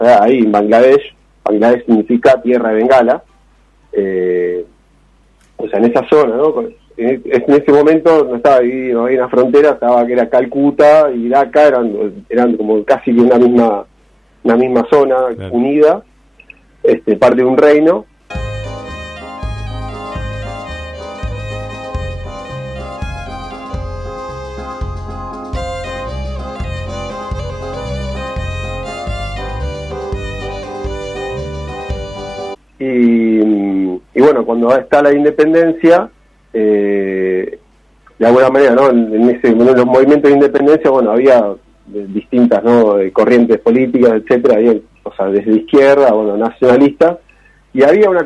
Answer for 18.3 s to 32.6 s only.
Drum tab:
SD |--ooo----o-ooo|-oooo-oo-ooooo|-o-oo-oo-ooooo|---ooooo-oo-oo|
BD |o-------o-----|o-------o-----|o-------o-----|o-------o-----|

SD |--ooooo--oo-oo|--oooooo-oo-oo|--oooo-o--o-oo|-oo-oooo--ooo-|
BD |o-------o-----|o-------o-----|o-------o-----|o-------o-----|